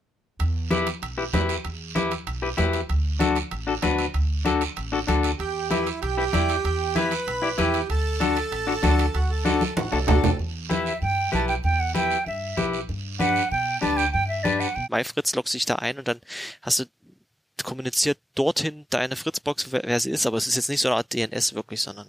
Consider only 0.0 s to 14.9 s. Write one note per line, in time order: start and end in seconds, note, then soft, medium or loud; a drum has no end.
0.39 0.90 E2 medium
0.39 high conga soft
0.39 high timbale medium
0.39 long guiro medium
0.71 0.87 E4 medium
0.71 0.87 G4 medium
0.71 0.88 B4 medium
0.71 high conga medium
0.71 high timbale medium
0.71 short guiro medium
0.87 high timbale medium
0.87 short guiro medium
1.02 1.27 B1 medium
1.02 high conga soft
1.02 high timbale medium
1.02 long guiro medium
1.18 1.23 E4 medium
1.18 1.23 G4 medium
1.18 1.24 B4 medium
1.33 1.58 E2 loud
1.33 1.55 E4 medium
1.33 1.55 G4 medium
1.33 1.56 B4 medium
1.33 high conga medium
1.33 high timbale medium
1.33 low timbale medium
1.33 short guiro medium
1.49 high timbale medium
1.49 short guiro medium
1.65 2.15 E2 medium
1.65 high conga soft
1.65 high timbale medium
1.65 long guiro medium
1.95 2.12 E4 medium
1.95 2.12 G4 medium
1.95 2.12 B4 medium
1.95 high conga medium
1.95 high timbale medium
1.95 short guiro medium
2.11 high timbale medium
2.11 short guiro medium
2.27 2.52 B1 medium
2.27 high conga soft
2.27 high timbale medium
2.27 long guiro medium
2.42 2.48 E4 medium
2.42 2.48 G4 medium
2.42 2.48 B4 medium
2.57 2.84 E2 medium
2.57 2.80 E4 medium
2.57 2.80 G4 medium
2.57 2.80 B4 medium
2.57 high conga medium
2.57 high timbale medium
2.57 low timbale medium
2.57 short guiro medium
2.73 high timbale medium
2.73 short guiro medium
2.89 3.40 D2 medium
2.89 high conga soft
2.89 high timbale medium
2.89 long guiro medium
3.19 3.37 D4 medium
3.19 3.37 F#4 medium
3.19 3.37 A4 medium
3.19 high conga medium
3.19 high timbale medium
3.19 short guiro medium
3.36 high timbale medium
3.36 short guiro medium
3.51 3.77 A1 medium
3.51 high conga soft
3.51 high timbale medium
3.51 long guiro medium
3.67 3.73 D4 medium
3.67 3.73 F#4 medium
3.67 3.73 A4 medium
3.82 4.08 D2 medium
3.82 4.05 D4 medium
3.82 4.05 F#4 medium
3.82 4.05 B4 medium
3.82 high conga medium
3.82 high timbale medium
3.82 low timbale medium
3.82 short guiro medium
3.98 high timbale medium
3.98 short guiro medium
4.14 4.64 D2 medium
4.14 high conga soft
4.14 high timbale medium
4.14 long guiro medium
4.45 4.62 D4 medium
4.45 4.62 F#4 medium
4.45 4.62 A4 medium
4.45 high conga medium
4.45 high timbale medium
4.45 short guiro medium
4.61 high timbale medium
4.61 short guiro medium
4.76 5.02 A1 medium
4.76 high conga soft
4.76 high timbale medium
4.76 long guiro medium
4.92 4.98 D4 medium
4.92 4.98 F#4 medium
4.92 4.98 A4 medium
5.07 5.33 D2 medium
5.07 5.30 D4 medium
5.07 5.30 F#4 medium
5.07 5.30 A4 medium
5.07 high conga medium
5.07 high timbale medium
5.07 short guiro medium
5.23 high timbale medium
5.23 short guiro medium
5.39 5.90 E2 medium
5.39 5.68 G4 medium
5.39 high conga soft
5.39 high timbale medium
5.39 long guiro medium
5.70 6.00 E4 medium
5.70 5.87 E4 medium
5.70 5.87 G4 medium
5.70 5.88 B4 medium
5.70 high conga medium
5.70 high timbale medium
5.70 short guiro medium
5.86 high timbale medium
5.86 short guiro medium
6.02 6.27 B1 medium
6.02 6.16 G4 medium
6.02 high conga soft
6.02 high timbale medium
6.02 long guiro medium
6.17 6.23 E4 medium
6.17 6.23 G4 medium
6.17 6.98 G4 loud
6.17 6.23 B4 medium
6.33 6.59 E2 medium
6.33 6.55 E4 medium
6.33 6.55 G4 medium
6.33 6.56 D5 medium
6.33 high conga medium
6.33 high timbale medium
6.33 short guiro medium
6.49 high timbale medium
6.49 short guiro medium
6.65 7.15 E2 medium
6.65 high conga soft
6.65 high timbale medium
6.65 long guiro medium
6.95 7.12 E4 medium
6.95 7.12 G4 medium
6.95 7.60 B4 loud
6.95 7.13 B4 medium
6.95 high conga medium
6.95 high timbale medium
6.95 short guiro medium
7.11 high timbale medium
7.11 short guiro medium
7.27 7.52 B1 medium
7.27 high conga soft
7.27 high timbale medium
7.27 long guiro medium
7.42 7.48 E4 medium
7.42 7.48 G4 medium
7.42 7.48 D5 medium
7.58 7.83 E2 loud
7.58 7.80 E4 medium
7.58 7.88 G4 medium
7.58 7.80 G4 medium
7.58 7.80 B4 medium
7.58 high conga medium
7.58 high timbale medium
7.58 short guiro medium
7.74 high timbale medium
7.74 short guiro medium
7.89 8.40 D2 medium
7.89 9.19 A4 loud
7.89 high conga soft
7.89 high timbale medium
7.89 long guiro medium
8.20 8.37 D4 medium
8.20 8.37 F#4 medium
8.20 8.37 A4 medium
8.20 high conga medium
8.20 high timbale medium
8.20 short guiro medium
8.36 high timbale medium
8.36 short guiro medium
8.52 8.77 A1 medium
8.52 high conga soft
8.52 high timbale medium
8.52 long guiro medium
8.67 8.73 D4 medium
8.67 8.73 F#4 medium
8.67 8.73 A4 medium
8.83 9.08 D2 medium
8.83 9.05 D4 medium
8.83 9.05 F#4 medium
8.83 9.05 A4 medium
8.83 high conga medium
8.83 high timbale medium
8.83 low timbale medium
8.83 short guiro medium
8.99 high timbale medium
8.99 short guiro medium
9.14 9.64 D2 medium
9.14 9.31 F#4 medium
9.14 high conga soft
9.14 high timbale medium
9.14 long guiro medium
9.30 9.74 A4 medium
9.45 9.62 D4 medium
9.45 9.62 F#4 medium
9.45 9.62 A4 medium
9.45 high conga medium
9.45 high timbale medium
9.45 short guiro medium
9.61 high conga medium
9.61 short guiro medium
9.77 9.89 A1 medium
9.77 9.91 F#4 medium
9.77 high conga medium
9.77 high timbale medium
9.77 long guiro medium
9.92 10.07 C2 medium
9.92 9.98 D4 medium
9.92 9.98 F#4 medium
9.92 9.98 A4 medium
9.92 10.06 A4 medium
9.92 low timbale medium
10.07 10.22 D2 medium
10.07 10.29 D4 medium
10.07 10.30 F#4 medium
10.07 10.37 A4 medium
10.07 10.30 A4 medium
10.07 low conga medium
10.07 low timbale loud
10.07 short guiro medium
10.24 10.38 E2 medium
10.24 low conga loud
10.24 low timbale medium
10.24 short guiro medium
10.39 10.89 E2 loud
10.39 high conga soft
10.39 long guiro medium
10.69 10.92 E4 medium
10.69 10.92 G4 medium
10.69 10.92 B4 medium
10.69 11.00 E5 medium
10.69 high conga medium
10.69 short guiro medium
10.86 short guiro medium
11.02 11.27 G2 medium
11.02 11.31 G5 medium
11.02 high conga soft
11.02 long guiro medium
11.32 11.58 B1 medium
11.32 11.54 E4 medium
11.32 11.54 G4 medium
11.32 11.55 B4 medium
11.32 11.48 A5 medium
11.32 high conga medium
11.32 short guiro medium
11.48 11.54 G5 medium
11.48 short guiro medium
11.64 12.14 E2 loud
11.64 11.82 G5 medium
11.64 high conga soft
11.64 long guiro medium
11.80 11.95 F#5 medium
11.95 12.17 E4 medium
11.95 12.17 G4 medium
11.95 12.17 B4 medium
11.95 12.25 G5 loud
11.95 high conga medium
11.95 short guiro medium
12.11 short guiro medium
12.26 12.52 G2 medium
12.26 12.70 E5 medium
12.26 high conga soft
12.26 long guiro medium
12.57 12.83 B1 loud
12.57 12.79 E4 medium
12.57 12.79 G4 medium
12.57 12.80 B4 medium
12.57 high conga medium
12.57 short guiro medium
12.73 short guiro medium
12.89 13.39 G2 loud
12.89 high conga soft
12.89 long guiro medium
13.19 13.42 D4 medium
13.19 13.42 G4 medium
13.19 13.42 B4 medium
13.19 13.49 F#5 loud
13.19 high conga medium
13.19 short guiro medium
13.36 short guiro medium
13.51 13.76 B2 medium
13.51 13.80 G5 medium
13.51 high conga soft
13.51 long guiro medium
13.81 14.08 D2 loud
13.81 14.04 D4 medium
13.81 14.04 G4 medium
13.81 14.04 B4 medium
13.81 13.98 A5 loud
13.81 high conga medium
13.81 short guiro medium
13.97 14.11 G5 loud
13.97 short guiro medium
14.12 14.64 G2 loud
14.12 14.27 G5 medium
14.12 high conga soft
14.12 long guiro medium
14.28 14.45 E5 medium
14.43 14.67 D4 medium
14.43 14.67 G4 medium
14.43 14.67 B4 medium
14.43 14.61 D5 medium
14.43 high conga medium
14.43 short guiro medium
14.60 14.77 F#5 medium
14.60 short guiro medium
14.75 14.88 B2 medium
14.75 14.88 G5 medium
14.75 high conga soft
14.75 long guiro medium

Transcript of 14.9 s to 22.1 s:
MyFritz, loggst dich da ein und dann hast du kommuniziert dorthin deine Fritzbox, wer, wer sie ist, aber es ist jetzt nicht so eine Art DNS wirklich, sondern